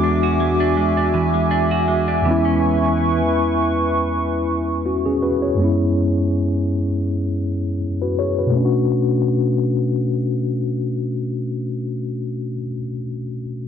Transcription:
Already playing: E2 E3 G#3 B3 D4 F#4 E5 G#5 D6
0.03 D4
0.23 F#4
0.40 G#3
0.60 D4
0.77 G#3
0.97 D4
1.14 E3
1.34 G#3
1.51 D4
1.71 F#4
1.88 G#3
2.08 D4
2.21 E2 E3 G#3 E4 B4 C#6
2.26 B3 C#4
2.31 E4
2.45 C#4
4.86 C#4 F#4
5.05 C#4 G#4
5.22 F#4 B4
5.42 G#4 C#5
5.55 F#2 G#3
5.59 B3 C#4
5.64 E4
8.02 F#4 B4
8.19 G#4 C#5
8.39 F#4 B4
8.46 B2
8.51 A3
8.56 C#4
8.60 D4
8.65 F#4

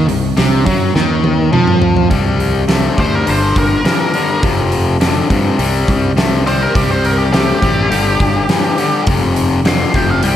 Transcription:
0.08 C2 C3, open hi-hat
0.37 C2 C3, snare, open hi-hat
0.66 F#2 F#3, kick, open hi-hat
0.95 D#2 D#3, snare
1.24 high tom
1.52 F2 F3, mid tom
1.67 mid tom
1.82 floor tom
1.97 floor tom
2.10 C2 C3 G3, kick, open hi-hat
2.40 open hi-hat
2.68 C3 A3, snare, open hi-hat
2.97 D2 C3 G3 C5, kick, open hi-hat
3.15 A#4
3.26 G1 G2 D3, open hi-hat
3.30 C5
3.56 G1 A#4, kick, open hi-hat
3.84 G2 E3, snare, open hi-hat
4.14 G2 D3, open hi-hat
4.43 F1 F2 C3, kick, open hi-hat
4.72 open hi-hat
5.00 F2 D3, snare, open hi-hat
5.29 F2 G2 C3, kick, open hi-hat
5.58 C2 C3 G3, open hi-hat
5.88 C2, kick, open hi-hat
6.17 C3 A3, snare, open hi-hat
6.46 C3 G3 C5, open hi-hat
6.62 A#4
6.75 C2 C3 G3 G4, kick, open hi-hat
6.91 C5
7.05 A#4, open hi-hat
7.18 G4
7.32 C3 A3 G4, snare, open hi-hat
7.62 A1 C3 G3, kick, open hi-hat
7.90 G1 G2 D3, open hi-hat
8.20 G1, kick, open hi-hat
8.49 G2 E3, snare, open hi-hat
8.77 G2 D3, open hi-hat
9.07 F1 F2 C3, kick, open hi-hat
9.36 open hi-hat
9.65 F2 D3 C6, snare, open hi-hat
9.94 F1 F2 C3 G5, kick, open hi-hat
10.10 F5
10.23 C2 C3 G3 G5, open hi-hat

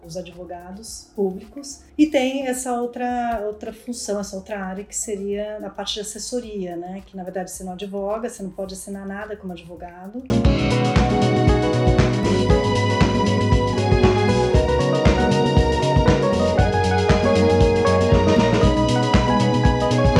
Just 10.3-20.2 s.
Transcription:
Already playing: G#3 A#3 C#4 F4 G#4 C#5 F5
10.33 muted clean electric guitar stroke, closed hi-hat
10.44 B1 D#3 G#3 B3 C#4 D#4 F#4 G#4 C#5 F#5, kick, crash, muted conga, low conga
10.59 B1, muted clean electric guitar stroke, closed hi-hat
10.70 B2 B4, muted clean electric guitar stroke, closed hi-hat
10.84 D#4 G#4 C#5, closed hi-hat
10.96 B1, kick, snare, clap
11.10 G#4, muted clean electric guitar stroke, closed hi-hat, muted conga, high conga
11.21 B2 D#4 F#4 G#4 C#5, closed hi-hat, low conga
11.35 B2, muted clean electric guitar stroke, closed hi-hat, high conga
11.47 B1 G#4, muted clean electric guitar stroke, kick, closed hi-hat, muted conga
11.61 B4, closed hi-hat, muted conga
11.72 B2 D#4 G#4 C#5, closed hi-hat
11.87 D#4 G#4 C#5, kick, closed hi-hat, high conga
11.98 B2, kick, snare, clap, high conga
12.12 muted clean electric guitar stroke, closed hi-hat, muted conga
12.23 G#1 F#3 G#3 B3 C#4 F#4 B4 C#5 B5, snare, open hi-hat, high conga, low conga
12.38 muted clean electric guitar stroke, closed hi-hat
12.49 F#4 G#4 B4 C#5, kick, closed hi-hat, muted conga, low conga
12.63 G#1, muted clean electric guitar stroke, closed hi-hat, muted conga
12.75 G#2, muted clean electric guitar stroke, closed hi-hat
12.90 F#4 B4 C#5, closed hi-hat
13.00 G#1 F#3 A#3 B3 C#4, kick, snare, clap, muted conga
13.14 muted clean electric guitar stroke, closed hi-hat, muted conga, high conga
13.26 G#2 F#4 B4 C#5, closed hi-hat, low conga
13.40 G#2, muted clean electric guitar stroke, closed hi-hat, high conga
13.51 G#1, muted clean electric guitar stroke, kick, closed hi-hat, muted conga
13.65 muted clean electric guitar stroke, closed hi-hat, muted conga
13.76 G#2 F#4 G#4 B4 C#5 G#5, closed hi-hat
13.89 F#4 G#4 B4 C#5, kick, closed hi-hat, high conga
14.01 G#2 F#4 B4 C#5, kick, snare, clap, high conga
14.16 G#4, muted clean electric guitar stroke, closed hi-hat
14.28 B1 B4, muted clean electric guitar stroke, open hi-hat, high conga, low conga
14.41 F#4 B4 C#5, closed hi-hat
14.52 C#2 C#3 D#4 F#4 A#4 B4 D#5 A#5, kick, closed hi-hat, muted conga, low conga
14.67 C#2 B4, muted clean electric guitar stroke, closed hi-hat, muted conga
14.78 C#3 F#3 B3 D#4 C#5, muted clean electric guitar stroke, closed hi-hat
14.92 F#4 B4 D#5, closed hi-hat
15.05 C#2, kick, snare, clap, muted conga
15.18 F#5, muted clean electric guitar stroke, closed hi-hat, high conga
15.30 C#3 F#4 B4 D#5, closed hi-hat, low conga
15.44 C#3, muted clean electric guitar stroke, closed hi-hat, high conga
15.55 C#2, muted clean electric guitar stroke, kick, closed hi-hat, muted conga
15.69 muted clean electric guitar stroke, closed hi-hat, muted conga
15.79 C#3 F#4 B4 D#5, closed hi-hat
15.95 F#4 B4, kick, closed hi-hat, high conga
16.06 C#3 F#4 B4 D#5, kick, snare, clap, high conga
16.20 C#5, muted clean electric guitar stroke, closed hi-hat, muted conga
16.31 F1, muted clean electric guitar stroke, open hi-hat, high conga, low conga
16.40 D#5
16.45 F#4 B4 D#5, closed hi-hat
16.56 F#1 F#3 D#4 G#4 A#4 D#5 F#5 G#5, kick, closed hi-hat, muted conga, low conga
16.71 F#1 G#5, muted clean electric guitar stroke, closed hi-hat, muted conga
16.82 F#2, muted clean electric guitar stroke, closed hi-hat
16.91 F#5
16.97 G#4 A#4 D#5, closed hi-hat
17.08 F#1 D#5, kick, snare, clap, muted conga
17.23 C#5, muted clean electric guitar stroke, closed hi-hat, muted conga, high conga
17.34 F#2 G#3 A#3 D#4 G#4 A#4 D#5, closed hi-hat, low conga
17.42 A#4
17.49 F#2, muted clean electric guitar stroke, closed hi-hat, high conga
17.60 F#1, muted clean electric guitar stroke, kick, closed hi-hat, muted conga
17.76 closed hi-hat
17.85 F#2 G#4 A#4 C#5 D#5, closed hi-hat
17.99 G#4 A#4 D#5, closed hi-hat, high conga
18.11 F#2 G#4 A#4 D#5 A#5, kick, snare, muted conga, high conga
18.26 D#5, muted clean electric guitar stroke, snare
18.36 A#1, muted clean electric guitar stroke, snare, high conga, low conga
18.50 G#4 A#4 D#5, snare
18.61 B1 G#3 B3 C#4 D#4 G#4 B4 C#5 D#5 B5, kick, closed hi-hat, muted conga, low conga
18.76 B1, muted clean electric guitar stroke, closed hi-hat
18.87 B2, muted clean electric guitar stroke, closed hi-hat
18.96 F#5
19.01 D#4 G#4 C#5, closed hi-hat
19.14 B1, kick, snare, clap
19.28 G#5, muted clean electric guitar stroke, closed hi-hat, high conga
19.39 B2 D#4 G#4 C#5, closed hi-hat, low conga
19.53 B2, muted clean electric guitar stroke, closed hi-hat, high conga
19.64 B1 G#5, muted clean electric guitar stroke, kick, closed hi-hat, muted conga
19.79 D#5, muted clean electric guitar stroke, closed hi-hat, muted conga
19.90 B2 D#4 G#4 C#5 G#5, closed hi-hat
19.98 C#5
20.05 D#4 G#4 C#5, kick, closed hi-hat, high conga
20.15 B2 D#4 B4, muted conga, high conga

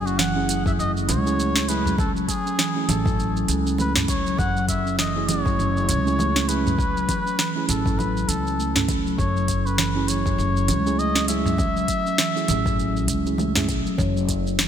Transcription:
Already playing: F#1 A3 C#4 E4 F#4
0.06 C#4 F#4, shaker
0.19 E3 F#5, snare, low conga, shaker
0.35 A3 C#4 E4 G#4
0.49 F#3, closed hi-hat, shaker
0.65 F#3 A3 C#4 E4 G#4 E5, kick, udu, shaker
0.79 F#1 F#3 D#5, shaker
0.96 F#3, shaker
1.09 C#2 C#4 C#5, closed hi-hat, low conga, shaker
1.25 A3 C#4 E4 G#4, shaker
1.39 A3, shaker
1.56 C#4, snare
1.68 F#3 A3 C#4 E4 G#4 B4, closed hi-hat, shaker
1.86 F#3, udu, shaker
1.98 F#3 A4, kick, low conga, shaker
2.16 F#3, shaker
2.28 F#3 G#4, kick, closed hi-hat, shaker
2.46 C#4, shaker
2.58 E3, snare, shaker
2.75 A3 C#4 E4 G#4
2.89 A1 F#3 A4, closed hi-hat, low conga, shaker
3.04 F#3 A3 C#4 E4 A4, kick, udu, shaker
3.18 F#3, shaker
3.36 F#3, shaker
3.48 C#2 C#4, closed hi-hat, shaker
3.66 C#4, shaker
3.78 A3 B4, low conga, shaker
3.96 snare, udu
4.08 F#3 C#5, kick, closed hi-hat, shaker
4.26 F#3, shaker
4.38 F#1 F#5, kick, low conga, shaker
4.56 F#3, shaker
4.69 E5, kick, closed hi-hat, shaker
4.86 C#4, shaker
4.99 E3 D#5, snare, shaker
5.15 A3 C#4 E4 G#4
5.28 F#3 C#5, closed hi-hat, low conga, shaker
5.45 F#3 A3 C#4 E4 G#4, kick, udu, shaker
5.59 F#1 F#3, shaker
5.76 F#3, shaker
5.89 C#2 C#4, closed hi-hat, shaker
6.05 A3 C#4 E4 G#4, shaker
6.19 A3, low conga, shaker
6.36 C#4, snare
6.47 F#3 A3 C#4 E4 G#4 B4, closed hi-hat, shaker
6.66 F#3, udu, shaker
6.79 kick, shaker
6.96 F#3, shaker
7.09 kick, closed hi-hat, low conga, shaker
7.26 C#4, shaker
7.38 E3, snare, shaker
7.55 A3 C#4 E4 G#4
7.69 A1 F#3 A4, closed hi-hat, shaker
7.84 F#3 A3 C#4 E4, kick, udu, shaker
7.88 A4
7.98 F#3 B4, low conga, shaker
8.16 F#3, shaker
8.28 C#2 C#4 A4, closed hi-hat, shaker
8.46 C#4, shaker
8.59 A3, shaker
8.76 C#4, snare, udu
8.88 F#3, kick, closed hi-hat, low conga, shaker
9.06 F#3, shaker
9.18 F#1 F#3 C#5, kick, shaker
9.36 F#3, shaker
9.48 F#3, kick, closed hi-hat, shaker
9.65 C#4 B4, shaker
9.78 E3, snare, low conga, shaker
9.95 A3 C#4 E4 G#4
10.08 F#3 C#5, closed hi-hat, shaker
10.25 F#3 A3 C#4 E4 G#4, kick, udu, shaker
10.38 F#1 F#3, shaker
10.56 F#3, shaker
10.68 C#2 C#4, closed hi-hat, low conga, shaker
10.85 A3 C#4 E4 G#4, shaker
10.99 A3 D#5, shaker
11.15 C#4, snare
11.28 F#3 A3 C#4 E4 G#4 E5, closed hi-hat, shaker
11.46 F#3, udu, shaker
11.58 F#3, kick, low conga, shaker
11.76 F#3, shaker
11.88 F#3, kick, closed hi-hat, shaker
12.06 C#4, shaker
12.18 E3, snare, shaker
12.35 A3 C#4 E4 G#4, shaker
12.48 A1 F#3, closed hi-hat, low conga, shaker
12.65 F#3 A3 C#4 E4 G#4, kick, udu, shaker
12.79 F#3, shaker
12.96 F#3, shaker
13.08 C#2 C#4, kick, closed hi-hat, shaker
13.25 A3 C#4 E4 G#4, shaker
13.38 A3, low conga, shaker
13.55 A3 C#4 E4 G#4, snare, udu
13.69 B1 F#3, kick, closed hi-hat, shaker
13.86 F#3, shaker
13.98 F#1 F#3 C#5, kick, low conga, shaker
14.16 F#3, shaker
14.28 F#3, kick, closed hi-hat, shaker
14.46 C#4, shaker
14.59 E3, snare, shaker

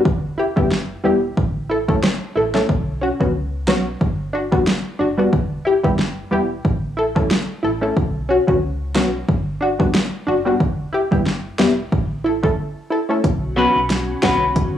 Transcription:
0.05 E1, kick
0.38 E4 G4
0.56 F#1 G3 B3 E4 G4, kick
0.71 snare
1.04 E1 G3 B3 E4 G4
1.37 A1, kick
1.69 E4 A4
1.88 A3 C#4 E4 A4, kick
2.03 cross-stick, snare
2.35 A1 E4 A4
2.54 A3 C#4 E4 A4, snare
2.69 B1, kick
3.01 C#4 F#4
3.20 C#2 F#3 B3 C#4 F#4, kick
3.67 B1 F#3 B3 C#4 F#4, snare
4.01 G1, kick
4.33 D4 F#4
4.52 G3 B3 D4 F#4, kick
4.67 snare
4.99 F#1 D4 F#4
5.18 G3 B3 D4 F#4
5.33 E1, kick
5.65 E4 G4
5.83 F#1 G3 B3 E4 G4, kick
5.99 snare
6.31 E1 G3 B3 E4 G4
6.65 A1, kick
6.97 E4 A4
7.15 A3 C#4 E4 A4, kick
7.31 snare
7.63 A1 E4 A4
7.81 A3 C#4 E4 A4
7.97 B1, kick
8.29 C#4 F#4
8.47 C#2 F#3 B3 C#4 F#4, kick
8.95 B1 F#3 B3 C#4 F#4, snare
9.29 G1, kick
9.61 D4 F#4
9.79 G3 B3 D4 F#4, kick
9.95 snare
10.27 F#1 D4 F#4
10.45 G3 B3 D4 F#4
10.60 E1, kick
10.93 E4 G4
11.11 F#1 G3 B3 E4 G4, kick
11.26 snare
11.58 E1 G3 B3 E4 G4, snare
11.92 A1, kick
12.24 E4 A4
12.43 A3 C#4 E4 A4, kick
12.90 E4 A4
13.09 A3 C#4 E4 A4
13.24 B1 B3 C#4 F#4, kick, closed hi-hat
13.56 F#3 B3 C#4 F#4 B4
13.76 B1
13.90 snare, closed hi-hat
14.22 B1 F#3 B3 C#4 F#4 B4, kick, snare
14.56 G1 G3 D4 B4, kick, closed hi-hat

